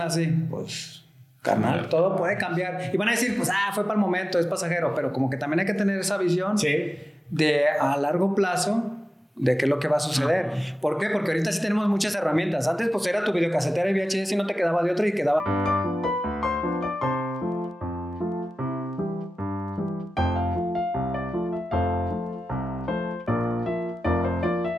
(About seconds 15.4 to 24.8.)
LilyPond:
<<
  \new Staff \with { instrumentName = "Grand piano" } { \time 2/4 \key f \major \tempo 4 = 77 <d'' b'' d'''>16 <d'' d'''>8 <b' b''>8 <c'' c'''>8 <d'' d'''>16 | <c'' a'' c'''>2~ | <c'' a'' c'''>4. r8 | <c'' g''>16 f''8 f''8 d''8 e''16 |
<a' c'' f''>4. c''8 | <f' bes' d''>8 e''8 <f' bes' d''>16 c''16 d''16 e''16 | }
  \new Staff \with { instrumentName = "Grand piano" } { \clef bass \time 2/4 \key f \major <g, b>8 <f b d'>8 d,8 <f b d'>8 | c8 <f a f'>8 f,8 <f a f'>8 | <c e'>8 <e g g'>8 g,8 <e g g'>8 | <f,, f,>8 <f a f'>8 <c, c>8 <f a f'>8 |
<f,, f,>8 <f a f'>8 <c, c>8 <f a f'>8 | <bes,, bes,>8 <f bes f'>8 <f,, f,>8 <f bes f'>8 | }
>>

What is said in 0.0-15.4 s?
así? Pues, carnal, todo puede cambiar. Y van a decir, pues, ah, fue para el momento, es pasajero, pero como que también hay que tener esa visión Sí. de a largo plazo de qué es lo que va a suceder. ¿Por qué? Porque ahorita sí tenemos muchas herramientas. Antes, pues, era tu videocasetera y VHS y no te quedaba de otra y quedaba